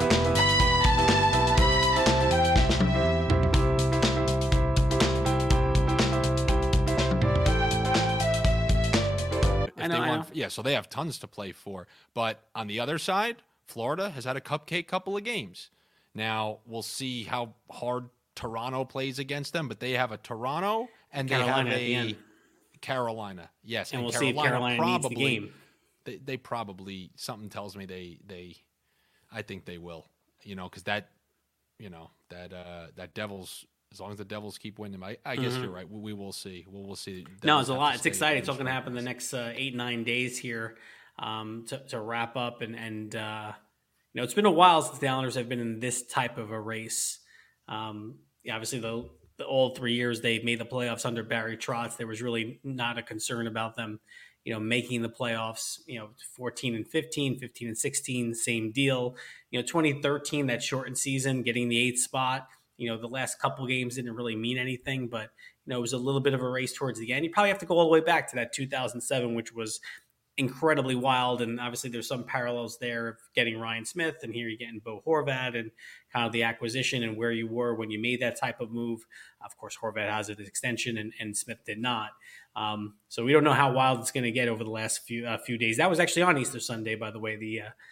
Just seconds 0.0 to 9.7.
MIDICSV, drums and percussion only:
0, 0, Header, 1, 2, 480
1, 0, Start_track
1, 0, Key_signature, 0, "minor"
1, 0, Tempo, 490597
1, 1548, Time_signature, 4, 2, 24, 8
1, 9455, End_track
2, 0, Start_track
2, 0, Title_t, "Drums"
2, 3, Note_on_c, 9, 42, 42
2, 101, Note_off_c, 9, 42, 0
2, 109, Note_on_c, 9, 38, 94
2, 110, Note_on_c, 9, 39, 71
2, 207, Note_off_c, 9, 38, 0
2, 208, Note_off_c, 9, 39, 0
2, 240, Note_on_c, 9, 42, 34
2, 338, Note_off_c, 9, 42, 0
2, 346, Note_on_c, 9, 42, 69
2, 444, Note_off_c, 9, 42, 0
2, 479, Note_on_c, 9, 42, 53
2, 576, Note_off_c, 9, 42, 0
2, 585, Note_on_c, 9, 36, 75
2, 585, Note_on_c, 9, 42, 73
2, 683, Note_off_c, 9, 36, 0
2, 683, Note_off_c, 9, 42, 0
2, 823, Note_on_c, 9, 42, 79
2, 829, Note_on_c, 9, 36, 96
2, 921, Note_off_c, 9, 42, 0
2, 927, Note_off_c, 9, 36, 0
2, 965, Note_on_c, 9, 42, 62
2, 1063, Note_off_c, 9, 42, 0
2, 1063, Note_on_c, 9, 38, 118
2, 1065, Note_on_c, 9, 39, 90
2, 1161, Note_off_c, 9, 38, 0
2, 1163, Note_off_c, 9, 39, 0
2, 1202, Note_on_c, 9, 42, 35
2, 1300, Note_off_c, 9, 42, 0
2, 1302, Note_on_c, 9, 42, 73
2, 1400, Note_off_c, 9, 42, 0
2, 1439, Note_on_c, 9, 42, 57
2, 1537, Note_off_c, 9, 42, 0
2, 1542, Note_on_c, 9, 42, 107
2, 1544, Note_on_c, 9, 36, 127
2, 1639, Note_off_c, 9, 42, 0
2, 1642, Note_off_c, 9, 36, 0
2, 1683, Note_on_c, 9, 42, 34
2, 1780, Note_off_c, 9, 42, 0
2, 1787, Note_on_c, 9, 42, 62
2, 1885, Note_off_c, 9, 42, 0
2, 1921, Note_on_c, 9, 42, 44
2, 2018, Note_off_c, 9, 42, 0
2, 2024, Note_on_c, 9, 38, 93
2, 2026, Note_on_c, 9, 39, 83
2, 2122, Note_off_c, 9, 38, 0
2, 2124, Note_off_c, 9, 39, 0
2, 2156, Note_on_c, 9, 42, 33
2, 2254, Note_off_c, 9, 42, 0
2, 2259, Note_on_c, 9, 42, 72
2, 2357, Note_off_c, 9, 42, 0
2, 2395, Note_on_c, 9, 42, 49
2, 2493, Note_off_c, 9, 42, 0
2, 2502, Note_on_c, 9, 36, 89
2, 2502, Note_on_c, 9, 38, 53
2, 2600, Note_off_c, 9, 36, 0
2, 2600, Note_off_c, 9, 38, 0
2, 2636, Note_on_c, 9, 38, 56
2, 2734, Note_off_c, 9, 38, 0
2, 2744, Note_on_c, 9, 48, 71
2, 2842, Note_off_c, 9, 48, 0
2, 3227, Note_on_c, 9, 43, 94
2, 3325, Note_off_c, 9, 43, 0
2, 3358, Note_on_c, 9, 43, 77
2, 3456, Note_off_c, 9, 43, 0
2, 3463, Note_on_c, 9, 42, 94
2, 3464, Note_on_c, 9, 36, 113
2, 3560, Note_off_c, 9, 42, 0
2, 3562, Note_off_c, 9, 36, 0
2, 3707, Note_on_c, 9, 42, 66
2, 3804, Note_off_c, 9, 42, 0
2, 3843, Note_on_c, 9, 42, 39
2, 3941, Note_off_c, 9, 42, 0
2, 3946, Note_on_c, 9, 38, 88
2, 3947, Note_on_c, 9, 39, 65
2, 4043, Note_off_c, 9, 38, 0
2, 4045, Note_off_c, 9, 39, 0
2, 4184, Note_on_c, 9, 42, 61
2, 4282, Note_off_c, 9, 42, 0
2, 4318, Note_on_c, 9, 42, 44
2, 4416, Note_off_c, 9, 42, 0
2, 4424, Note_on_c, 9, 42, 62
2, 4425, Note_on_c, 9, 36, 87
2, 4522, Note_off_c, 9, 36, 0
2, 4522, Note_off_c, 9, 42, 0
2, 4661, Note_on_c, 9, 42, 62
2, 4668, Note_on_c, 9, 36, 80
2, 4759, Note_off_c, 9, 42, 0
2, 4766, Note_off_c, 9, 36, 0
2, 4804, Note_on_c, 9, 42, 52
2, 4902, Note_off_c, 9, 42, 0
2, 4903, Note_on_c, 9, 38, 103
2, 4905, Note_on_c, 9, 39, 89
2, 5001, Note_off_c, 9, 38, 0
2, 5002, Note_off_c, 9, 39, 0
2, 5042, Note_on_c, 9, 42, 27
2, 5140, Note_off_c, 9, 42, 0
2, 5148, Note_on_c, 9, 42, 61
2, 5245, Note_off_c, 9, 42, 0
2, 5282, Note_on_c, 9, 42, 40
2, 5380, Note_off_c, 9, 42, 0
2, 5386, Note_on_c, 9, 42, 89
2, 5387, Note_on_c, 9, 36, 115
2, 5484, Note_off_c, 9, 42, 0
2, 5485, Note_off_c, 9, 36, 0
2, 5626, Note_on_c, 9, 36, 73
2, 5630, Note_on_c, 9, 42, 56
2, 5724, Note_off_c, 9, 36, 0
2, 5728, Note_off_c, 9, 42, 0
2, 5762, Note_on_c, 9, 42, 39
2, 5860, Note_off_c, 9, 42, 0
2, 5865, Note_on_c, 9, 38, 86
2, 5866, Note_on_c, 9, 39, 65
2, 5963, Note_off_c, 9, 38, 0
2, 5964, Note_off_c, 9, 39, 0
2, 5997, Note_on_c, 9, 42, 31
2, 6095, Note_off_c, 9, 42, 0
2, 6102, Note_on_c, 9, 42, 62
2, 6200, Note_off_c, 9, 42, 0
2, 6237, Note_on_c, 9, 42, 45
2, 6334, Note_off_c, 9, 42, 0
2, 6344, Note_on_c, 9, 36, 70
2, 6344, Note_on_c, 9, 42, 66
2, 6442, Note_off_c, 9, 36, 0
2, 6442, Note_off_c, 9, 42, 0
2, 6481, Note_on_c, 9, 42, 30
2, 6579, Note_off_c, 9, 42, 0
2, 6584, Note_on_c, 9, 42, 60
2, 6588, Note_on_c, 9, 36, 77
2, 6682, Note_off_c, 9, 42, 0
2, 6686, Note_off_c, 9, 36, 0
2, 6727, Note_on_c, 9, 42, 50
2, 6825, Note_off_c, 9, 42, 0
2, 6825, Note_on_c, 9, 38, 46
2, 6923, Note_off_c, 9, 38, 0
2, 6959, Note_on_c, 9, 48, 48
2, 7057, Note_off_c, 9, 48, 0
2, 7060, Note_on_c, 9, 45, 68
2, 7158, Note_off_c, 9, 45, 0
2, 7196, Note_on_c, 9, 43, 76
2, 7294, Note_off_c, 9, 43, 0
2, 7300, Note_on_c, 9, 42, 90
2, 7301, Note_on_c, 9, 36, 107
2, 7398, Note_off_c, 9, 42, 0
2, 7399, Note_off_c, 9, 36, 0
2, 7543, Note_on_c, 9, 42, 64
2, 7641, Note_off_c, 9, 42, 0
2, 7678, Note_on_c, 9, 42, 35
2, 7776, Note_off_c, 9, 42, 0
2, 7780, Note_on_c, 9, 38, 78
2, 7781, Note_on_c, 9, 39, 63
2, 7877, Note_off_c, 9, 38, 0
2, 7879, Note_off_c, 9, 39, 0
2, 7915, Note_on_c, 9, 42, 27
2, 8013, Note_off_c, 9, 42, 0
2, 8022, Note_on_c, 9, 42, 65
2, 8120, Note_off_c, 9, 42, 0
2, 8158, Note_on_c, 9, 42, 45
2, 8256, Note_off_c, 9, 42, 0
2, 8263, Note_on_c, 9, 36, 82
2, 8268, Note_on_c, 9, 42, 60
2, 8361, Note_off_c, 9, 36, 0
2, 8366, Note_off_c, 9, 42, 0
2, 8505, Note_on_c, 9, 42, 56
2, 8507, Note_on_c, 9, 36, 72
2, 8603, Note_off_c, 9, 42, 0
2, 8605, Note_off_c, 9, 36, 0
2, 8647, Note_on_c, 9, 42, 51
2, 8745, Note_off_c, 9, 42, 0
2, 8747, Note_on_c, 9, 38, 102
2, 8748, Note_on_c, 9, 39, 82
2, 8844, Note_off_c, 9, 38, 0
2, 8846, Note_off_c, 9, 39, 0
2, 8985, Note_on_c, 9, 42, 50
2, 9083, Note_off_c, 9, 42, 0
2, 9122, Note_on_c, 9, 42, 38
2, 9220, Note_off_c, 9, 42, 0
2, 9224, Note_on_c, 9, 36, 120
2, 9225, Note_on_c, 9, 42, 88
2, 9321, Note_off_c, 9, 36, 0
2, 9323, Note_off_c, 9, 42, 0
2, 9455, End_track
0, 0, End_of_file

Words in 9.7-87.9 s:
If I know, they won, yeah, so they have tons to play for. But on the other side, Florida has had a cupcake couple of games. Now we'll see how hard Toronto plays against them, but they have a Toronto and Carolina they have a Carolina. Yes, and, and we'll Carolina see if Carolina probably, the game. They, they probably something tells me they they, I think they will. You know, because that, you know that uh that Devils as long as the Devils keep winning, I, I guess mm-hmm. you're right. We, we, will see. We'll, we'll see. no, it's a lot. It's exciting. It's all going to happen the next uh, eight nine days here um, to, to wrap up, and and uh, you know it's been a while since the Islanders have been in this type of a race. Um, yeah, obviously the, the all three years they made the playoffs under Barry Trotz, there was really not a concern about them, you know, making the playoffs. You know, 14 and 15, 15 and 16, same deal. You know, 2013 that shortened season, getting the eighth spot you know, the last couple games didn't really mean anything, but you know, it was a little bit of a race towards the end. You probably have to go all the way back to that 2007, which was incredibly wild. And obviously, there's some parallels there of getting Ryan Smyth, and here you're getting Bo Horvat, and kind of the acquisition and where you were when you made that type of move. Of course, Horvat has an extension, and, and Smith did not. Um, so we don't know how wild it's going to get over the last few uh, few days. That was actually on Easter Sunday, by the way. The uh,